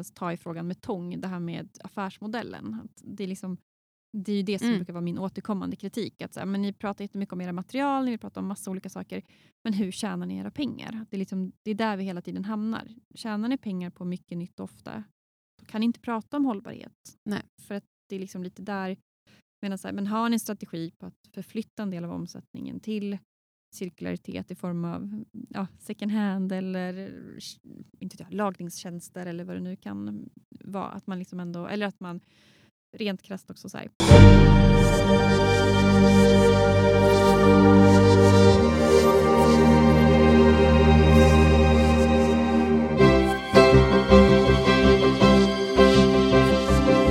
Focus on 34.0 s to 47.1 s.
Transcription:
Already playing: B4
34.09 G1 G2 G3 G4 A#4 D5 G5 D6 G6, impact
35.20 G5
37.43 D4 D5
38.55 D#2 G3 G4 C5 G5 A#5 C6
40.03 D#6
40.42 A#4
42.97 C2 G3 C4 E4 G4 C5 E5 C6 C#6
43.54 C2 G4 C5 E5
43.72 C2 G4 A#4 C5 E5
43.91 C2 G4 C5 E5
44.10 C2 G4 C5 E5
44.28 C2 G4 C5 E5
44.45 C2 G4 C5 E5 G6
44.64 C2 G4 C5 E5
44.83 C2 G4 C5 E5
45.01 C2 G4 C5 E5
45.19 C2 G3 E4 G4 C5 E5
45.76 C2 G4 C5 E5
45.94 C2 G4 C5 E5
46.13 C2 G4 C5 E5
46.31 C2 G4 C5 E5
46.50 C2 G4 C5 E5
46.68 C2 D4 G4 C5 D5 E5
46.86 C2 G4 C5 E5
47.03 C2 G4 C5

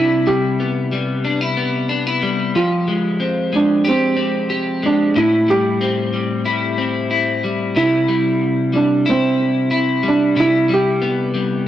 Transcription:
Already playing: C3 G3 E4
0.27 G3 G4
0.60 B3
0.92 G3
1.25 D4
1.41 E4
1.57 B3
1.89 D4
2.07 E4
2.23 G3
2.55 F3 F4 G4
2.88 G#3
3.20 C4
3.53 G#3 D4
3.85 C4 G4
4.17 C4
4.50 G4
4.83 G#3 D4
5.16 A2 E4
5.48 G3 G4
5.81 C4
6.14 G3
6.45 E4
6.78 C4
7.11 E4
7.44 G3
7.76 C3 E4
8.08 G3
8.73 G3 D4
9.06 C4 E4
9.71 E4
10.03 G3
10.08 D4
10.36 C3 E4
10.69 G3
10.74 G4
11.02 B3
11.34 G3

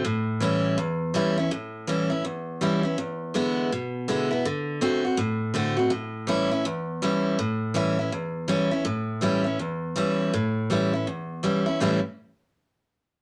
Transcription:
0.05 A2
0.40 E3 G3 C#4 E4
0.78 E2
1.14 E3 G3 C#4 E4
1.38 C#4 E4
1.51 A2
1.87 E3 G3 C#4 E4
2.10 C#4 E4
2.25 E2
2.61 E3 G3 C#4 E4
2.83 C#4 E4
2.98 E2
3.34 D3 G#3 B3 E4
3.72 B2
4.08 D3 G#3 B3 E4
4.31 B3 E4
4.45 D3
4.81 D3 A3 C4 F#4
5.05 C4 F#4
5.17 A2
5.54 D3 A3 C4 F#4
5.77 C4 F#4
5.90 A2
6.27 E3 G3 C#4 E4
6.51 C#4 E4
6.65 E2
7.02 E3 G3 C#4 E4
7.39 A2
7.74 E3 G3 C#4 E4
7.99 C#4 E4
8.12 E2
8.48 E3 G3 C#4 E4
8.71 C#4 E4
8.85 A2
9.21 E3 G3 C#4 E4
9.44 C#4 E4
9.59 E2
9.96 E3 G3 C#4 E4
10.33 A2
10.70 E3 G3 C#4 E4
10.93 C#4 E4
11.07 E2
11.43 E3 G3 C#4 E4
11.66 C#4 E4
11.80 A2 E3 G3 C#4 E4

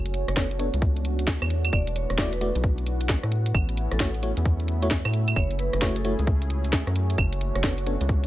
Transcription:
Already playing: F#1 A3 B3 C#4 D4 F#4 C#5 G#5
0.06 closed hi-hat, cabasa
0.14 open hi-hat
0.28 F#1 C#5, cross-stick, closed hi-hat, cabasa
0.36 B3 D4 A4 C#5, kick, snare, cabasa
0.51 open hi-hat, cabasa
0.59 B3 D4 A4 C#5, open hi-hat
0.74 C#2, closed hi-hat, cabasa
0.82 kick, cabasa
0.96 closed hi-hat, cabasa
1.05 open hi-hat
1.19 closed hi-hat, cabasa
1.27 kick, snare, cabasa
1.42 E2, cross-stick, closed hi-hat, cabasa, claves
1.50 B3 E4, open hi-hat
1.65 closed hi-hat, cabasa, claves
1.70 E1 B4 D5, kick, cabasa, claves
1.75 F#5
1.87 closed hi-hat, cabasa
1.96 C#5, open hi-hat
2.10 E1, cross-stick, closed hi-hat, cabasa
2.18 A3 E4 F#4 D5, kick, snare, cabasa
2.33 B4, closed hi-hat, cabasa
2.41 A3 E4 F#4 D5, cross-stick, open hi-hat
2.55 B1, closed hi-hat, cabasa
2.64 kick, cabasa
2.78 closed hi-hat, cabasa
2.86 open hi-hat
3.01 closed hi-hat, cabasa
3.09 kick, snare, cabasa
3.23 A2, cross-stick, closed hi-hat, cabasa
3.32 A3 B3 C#4 E4, open hi-hat
3.46 closed hi-hat, cabasa
3.51 A1 E5, kick, cabasa, claves
3.69 closed hi-hat, cabasa
3.77 open hi-hat
3.91 A1 A4, cross-stick, closed hi-hat, cabasa
4.00 A3 E4 F#4 C#5 B5, kick, snare, cabasa
4.14 open hi-hat, cabasa
4.23 A3 E4 F#4 C#5, open hi-hat
4.37 E2, closed hi-hat, cabasa
4.45 kick, cabasa
4.60 closed hi-hat, cabasa
4.68 open hi-hat
4.82 A3 E4 F#4 C#5, closed hi-hat, cabasa
4.91 kick, snare, cabasa
5.05 A2, cross-stick, closed hi-hat, cabasa, claves
5.14 open hi-hat
5.28 closed hi-hat, cabasa, claves
5.36 F#1 A3 C#4 F#4 G#4 C#5, kick, cabasa, claves
5.51 closed hi-hat, cabasa
5.59 B4 C#5, open hi-hat
5.73 F#1, cross-stick, closed hi-hat, cabasa
5.82 A3 E4 F#4 C#5, kick, snare, cabasa
5.96 A4, closed hi-hat, cabasa
6.05 A3 E4 F#4 C#5 G#5, cross-stick, open hi-hat
6.19 C#2, closed hi-hat, cabasa
6.27 kick, cabasa
6.42 closed hi-hat, cabasa
6.50 open hi-hat
6.64 closed hi-hat, cabasa
6.73 kick, snare, cabasa
6.87 F#2, cross-stick, closed hi-hat, cabasa
6.96 open hi-hat
7.10 closed hi-hat, cabasa
7.18 F#1 B3 D4 F#4, kick, cabasa, claves
7.33 closed hi-hat, cabasa
7.41 open hi-hat
7.55 F#1 C#5, cross-stick, closed hi-hat, cabasa
7.64 B3 D4 A4 C#5, kick, snare, cabasa
7.78 open hi-hat, cabasa
7.86 B3 D4 A4 C#5, open hi-hat
8.01 C#2, closed hi-hat, cabasa
8.09 kick, cabasa

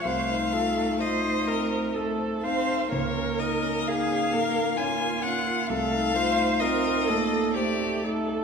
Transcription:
0.04 C2 A3 C5 F5
0.30 D#4
0.53 F4 A4
0.78 D#4
1.01 F4 C5 D#5
1.25 D#4
1.48 C4 A#4
1.72 C5
1.95 A3 A4
2.19 C5
2.43 C4 D#4 C5 F5
2.67 C5
2.91 C#2 A#3 A#4 C#5
3.16 C#4
3.39 D#4 D#5
3.64 C#4
3.87 D#4 G#4 F5
4.11 C#4
4.33 A#3 A#4
4.56 A#4
4.77 C#4 F4 G#5
5.01 A#4
5.22 C#4 F#5
5.46 A#4
5.68 C2 A3 A4 F5
5.93 D#4
6.14 A3 F4 C5
6.39 D#4
6.60 C4 F4 A#4 D#5
7.07 A3 A#3 A4
7.33 A4
7.54 A3 G4 C5 D5
7.80 A4
8.03 D#4 A4
8.28 A4

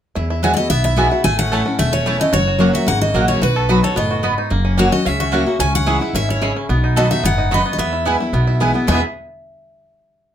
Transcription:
0.15 E2 E4
0.30 E4
0.43 E3 G#3 B3 E4 F#4 C#5 E5 G#5
0.54 E4 F#4 D5 D#5
0.59 B3
0.70 B1 B2 B3 E5
0.84 E4 E5
0.96 E3 G#3 B3 F#4 E5 G#5
1.11 B3 E4 F#4
1.24 A1 A2 A3 G#5
1.39 C#4 F#5
1.52 E3 A3 C#4 E4 A4 C#5 A5
1.65 C#4 E4
1.79 E1 E2 A3 E5
1.93 C#4 C#5
2.06 E3 A3 C#4 E4 C#5 A5
2.20 A3 C#4 E4 D#5
2.33 F#1 F#2 F#4 C#5
2.47 F#4
2.58 F#3 A#3 C#4 F#4 C#5 F#5
2.74 F#4 E5
2.86 G#1 C#3 A#3 F#5
3.01 F#4 D#5
3.14 A#1 F#3 A#3 C#4 F#4 C#5 F#5
3.28 C#4 C#5
3.42 B1 B2 F#4 B4
3.56 A4
3.69 F#3 B3 D#4 F#4 D#5 B5
3.83 D#4 F#4 A4 C#5
3.96 F#1 A2 B3 D#5
4.11 F#4
4.23 G#2 B3 F#4 D#5 B5
4.38 D#4
4.50 F#1 F#2 A#3
4.65 C#4
4.78 F#3 A#3 C#4 F#4 C#5 F#5
4.92 C#4 F#4 D#5
5.05 C#2 C#3 C#4 E5
5.20 F#4 E5
5.32 F#3 A#3 C#4 F#4 C#5 F#5
5.46 A#3 C#4 F#4
5.59 C#2 C#3 C#4 G#5
5.75 F#5
5.86 E3 G#3 D#4 E4 G#4 D#5 C#6
6.01 D#4 E4
6.13 G#1 D#3 C#4 E5
6.29 E4 C#5
6.42 C#3 E4 G#4 D#5 C#6
6.56 C#4
6.69 B1 B2 B3
6.84 D#4
6.96 F#3 B3 D#4 F#4 A4 D#5 B5
7.11 D#4 F#4 E5
7.23 F#1 G#2 B3 F#5
7.38 D#4
7.51 F#2 B3 F#4 D#5 B5
7.66 B3
7.73 D#5
7.78 E2 B3 E5
7.93 E4
8.05 E3 G#3 B3 E4 B4 G#5
8.20 B3 E4
8.33 B1 B2 B3
8.47 E4
8.60 E3 G#3 B3 E4 B4 G#5
8.74 B3 E4
8.87 E2 B2 E3 G#3 B3 E4 B4 E5 G#5
8.92 E4 G#4

